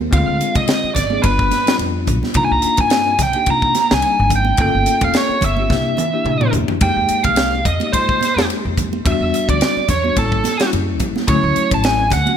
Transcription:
0.00 high conga
0.11 D2 D3 G#3 C4 F4 F5, kick, ride
0.27 D2
0.41 hi-hat pedal, ride
0.55 C2 D#5, kick, ride, low conga
0.68 snare, ride
0.84 muted upright bass stroke
0.95 G#1 D5, kick, snare, hi-hat pedal, ride, low conga
1.10 G#3 C4 D4 G#4, high conga
1.22 G1 G3 B3 D4 F4 B4, kick, ride
1.39 kick
1.51 D4, snare, hi-hat pedal, ride, high conga
1.66 G3 B3 D4 F4, snare, ride
1.79 F2, ride
2.07 B1, kick, hi-hat pedal, ride, low conga
2.23 snare, high conga
2.34 C2 A#3 D4 D#4 F4 A#5, kick, ride
2.44 G#5
2.51 C2 A#5
2.62 muted upright bass stroke, hi-hat pedal, ride
2.77 G2 G#5, kick, ride, low conga
2.90 snare, ride
3.19 C2 G4, kick, snare, hi-hat pedal, ride, low conga
3.23 G5
3.33 A#3 D4 D#4 G4, ride
3.46 C3 A#3 D4 D#4 F4, kick, ride
3.50 A#5
3.62 kick
3.75 D#4, snare, hi-hat pedal, ride, high conga
3.91 C2 G3 A#3 D4 D#4 G#5, snare
4.02 ride
4.20 G#1
4.30 kick, hi-hat pedal, ride, low conga
4.36 G5
4.45 high conga
4.57 G1 A#3 C#4 F4 A4, kick, ride
4.62 G5
4.75 G1
4.86 hi-hat pedal, ride
5.01 F1 F5, kick, ride, low conga
5.14 C#5, snare, ride
5.29 muted upright bass stroke
5.41 G1 F4, kick, hi-hat pedal, ride, low conga
5.45 A#4 E5
5.57 A#3 C#4 F4 G4, high conga
5.70 C2 A#3 D4 E4 G4, kick, snare
5.97 E4 A#4, hi-hat pedal, high tom, high conga
6.13 A#3 D4 E4 G4
6.25 A#2, mid tom
6.41 mid tom, high conga
6.52 E2, floor tom, hi-hat pedal, low conga
6.68 floor tom, low conga
6.81 F2 G#3 A#3 D#4 G4 G5, kick, ride
6.96 F2
7.08 muted upright bass stroke, hi-hat pedal, ride
7.24 C2 F5, kick, ride, low conga
7.36 snare, ride
7.65 F2 D#4 G4 D#5, kick, hi-hat pedal, ride
7.80 G#3 A#3 D#4 G4, ride, high conga
7.93 F3 G#3 A#3 D#4 F4 C5, kick, ride
8.09 kick
8.21 D#4 G#4, snare, hi-hat pedal, ride, high conga
8.36 F2 G#3 A#3 D#4 G4, snare
8.50 ride
8.65 F2
8.77 kick, hi-hat pedal, ride, low conga
8.93 high conga
9.05 E2 G3 B3 D4 F#4 E5, kick, ride
9.21 E2
9.34 hi-hat pedal, ride
9.49 D2 D5, kick, ride, low conga
9.61 snare, ride
9.77 muted upright bass stroke
9.88 E2 C#5, kick, snare, hi-hat pedal, ride, low conga
10.04 G3 B3 D4 F#4, high conga
10.16 A1 G3 A#3 C#4 E4 A4, kick, ride
10.32 kick
10.44 snare, hi-hat pedal, ride, high conga
10.60 G3 A#3 C#4 E4, snare, ride
10.73 F#2, ride
11.00 A1, kick, hi-hat pedal, ride, low conga
11.16 snare, high conga
11.28 D2 F#3 A3 C#4 E4 C#5, kick, ride
11.43 D2
11.56 muted upright bass stroke, hi-hat pedal, ride
11.71 A1 A5, kick, ride, low conga
11.84 G#5, snare, ride
12.10 D2 E4 F#5, kick, snare, hi-hat pedal, ride, low conga
12.26 F#3 A3 C#4 F#4, ride, high conga

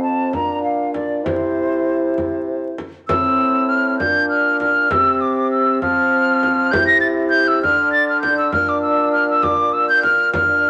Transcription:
Already playing: F2 C4
0.03 A5
0.33 A#2 D4 A#5, frame drum
0.63 F5
0.94 D5, frame drum
1.25 C3 E4 C5, frame drum
2.18 frame drum
2.78 frame drum
3.08 A2 C4 E6, frame drum
3.69 F6
3.99 A#2 D4 G6, frame drum
4.29 F6
4.60 F6, frame drum
4.91 C3 C4 E6, frame drum
5.21 D6
5.51 E6
5.82 F3 C4 F6, frame drum
6.43 frame drum
6.71 C3 E4 G6, frame drum
6.87 A#6
7.00 A6
7.30 G6
7.48 E6
7.62 D3 D4 F6, frame drum
7.92 A6
8.09 F6
8.21 G6, frame drum
8.38 E6
8.52 A#2 D4 F6, frame drum
8.69 D6
8.82 E6
9.13 F6
9.30 E6
9.43 D6, frame drum
9.73 E6
9.89 G6
10.03 F6, frame drum
10.33 D4 F6, frame drum

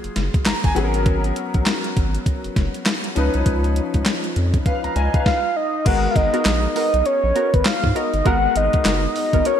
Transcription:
Already playing: F#3 A#3 F4 G#4
0.04 F#1, closed hi-hat
0.16 F#1, snare, closed hi-hat
0.34 kick, closed hi-hat
0.46 G#1 A#5, snare, clap, closed hi-hat
0.64 G#1 G#5, kick, closed hi-hat
0.75 G#1 F#3 B3 C#4 G#4 F#5, closed hi-hat
0.84 A#4
0.94 closed hi-hat
1.06 kick, closed hi-hat
1.24 closed hi-hat
1.36 closed hi-hat
1.54 A#1, kick, closed hi-hat
1.66 snare, clap, closed hi-hat
1.84 closed hi-hat
1.97 G#1, kick, closed hi-hat
2.15 closed hi-hat
2.26 kick, closed hi-hat
2.44 F#1, closed hi-hat
2.56 F#1, kick, snare, closed hi-hat
2.74 closed hi-hat
2.86 snare, clap, closed hi-hat
3.04 closed hi-hat
3.15 C#2 F3 C#4 D#4 B4, closed hi-hat
3.34 C2, closed hi-hat
3.46 C#2, kick, closed hi-hat
3.64 closed hi-hat
3.76 closed hi-hat
3.94 C#2, kick, closed hi-hat
4.06 snare, clap, closed hi-hat
4.24 closed hi-hat
4.36 F2, closed hi-hat
4.54 kick, closed hi-hat
4.66 B4 F5, kick, closed hi-hat
4.84 C#2 F5 A#5, closed hi-hat
4.96 C#2 D#5 G#5, closed hi-hat
5.14 B4 F5, kick, closed hi-hat
5.26 F5, kick, snare
5.56 D#5
5.85 G#1 G#3 B3 F#4 A#4 F#5, kick, closed hi-hat, crash
6.11 F5
6.16 G#1 D#5, kick, closed hi-hat
6.33 B3 F#4 A#4, closed hi-hat
6.45 A#1, snare, clap, closed hi-hat
6.76 B3 F#4 A#4 D#5, open hi-hat
6.94 B1, closed hi-hat
7.06 C#5, closed hi-hat
7.24 A#1
7.35 B3 F#4 A#4, closed hi-hat
7.54 G#1 B4, kick, closed hi-hat
7.65 F5, snare, clap, closed hi-hat
7.84 G#2, kick
7.95 B3 F#4 A#4 D#5, closed hi-hat
8.14 G1, closed hi-hat
8.24 G#1 G#3 B3 F#4 A#4 F#5, kick, closed hi-hat
8.56 G#1 D#5, closed hi-hat
8.73 kick, closed hi-hat
8.85 F#1 B3 F#4 A#4, snare, clap, closed hi-hat
9.16 D#5, open hi-hat
9.33 G#1 B3 F#4 A#4, kick, closed hi-hat
9.45 B3 F#4 A#4 C#5, closed hi-hat

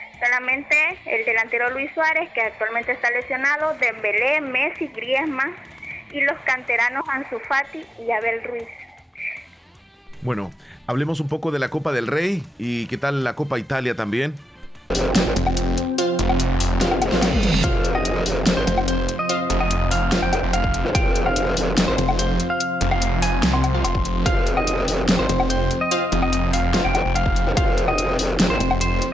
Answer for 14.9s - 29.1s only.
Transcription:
Already playing: F3 C4 F4 C5 G5
14.95 F1, open hi-hat
15.15 F1, snare, closed hi-hat
15.26 G#1
15.36 F1, closed hi-hat
15.47 low woodblock
15.57 closed hi-hat
15.78 closed hi-hat
15.98 F4 C5 F5, closed hi-hat
16.19 F1, closed hi-hat
16.29 low woodblock
16.40 closed hi-hat
16.60 open hi-hat
16.81 F1 F4 C5 F5, snare, closed hi-hat, reverse cymbal
16.91 high tom, low woodblock
17.02 closed hi-hat, low woodblock
17.12 G#1 F4 C5 F5, snare
17.22 snare, closed hi-hat, low woodblock
17.33 kick, mid tom
17.43 closed hi-hat, mid tom
17.54 F1, mid tom
17.64 F1 F4 C5 F5, kick, closed hi-hat
17.84 closed hi-hat
17.95 D#5, low woodblock
18.05 closed hi-hat
18.26 F1, open hi-hat
18.47 F1, snare, closed hi-hat
18.57 G#1 C5
18.67 F1, closed hi-hat
18.78 low woodblock
18.88 C5, closed hi-hat
19.09 closed hi-hat
19.19 D#5
19.29 F4 C5 F5, closed hi-hat
19.50 F1, closed hi-hat
19.60 D#5, low woodblock
19.71 closed hi-hat
19.91 F5, open hi-hat
20.12 F1 F4 C5 F5, snare, closed hi-hat
20.22 F1 G5, low woodblock
20.33 F1, closed hi-hat, low woodblock
20.43 F1
20.53 F5, closed hi-hat, low woodblock
20.64 kick
20.74 closed hi-hat
20.85 F1
20.95 F1 F4 C5 F5 G5, kick, closed hi-hat
21.15 closed hi-hat
21.26 F5, low woodblock
21.36 closed hi-hat
21.57 F1, open hi-hat
21.78 F1, snare, closed hi-hat
21.88 G#1 C5
21.98 F1, closed hi-hat
22.09 low woodblock
22.19 C5, closed hi-hat
22.40 closed hi-hat
22.50 F5
22.60 closed hi-hat
22.81 F1, closed hi-hat
22.91 F5, low woodblock
23.02 closed hi-hat
23.22 G#5, open hi-hat
23.43 C2, snare, closed hi-hat
23.53 C6, low woodblock
23.64 closed hi-hat, low woodblock
23.74 F4 C5 F5
23.84 F1 C6, closed hi-hat, low woodblock
23.95 kick
24.05 F1, closed hi-hat
24.26 F1 F4 C5 F5 G5, kick, closed hi-hat
24.47 closed hi-hat
24.57 D#5, low woodblock
24.67 closed hi-hat
24.88 F1, open hi-hat
25.09 F1, snare, closed hi-hat
25.19 G#1 C5
25.29 F1, closed hi-hat
25.40 low woodblock
25.50 C5, closed hi-hat
25.71 closed hi-hat
25.81 D#5
25.91 F4 C5 F5, closed hi-hat
26.12 F1, closed hi-hat
26.22 D#5, low woodblock
26.33 closed hi-hat
26.53 F5, open hi-hat
26.74 F1 F4 C5 F5, snare, closed hi-hat
26.85 F1 G5, low woodblock
26.95 F1, closed hi-hat, low woodblock
27.05 F1
27.15 F5, closed hi-hat, low woodblock
27.26 kick
27.36 closed hi-hat
27.47 F1
27.57 F1 F4 C5 F5, kick, closed hi-hat
27.78 closed hi-hat
27.88 D#5, low woodblock
27.98 closed hi-hat
28.19 F1, open hi-hat
28.40 F1, snare, closed hi-hat
28.50 G#1 C5
28.60 F1, closed hi-hat
28.71 low woodblock
28.81 C5, closed hi-hat
29.02 closed hi-hat

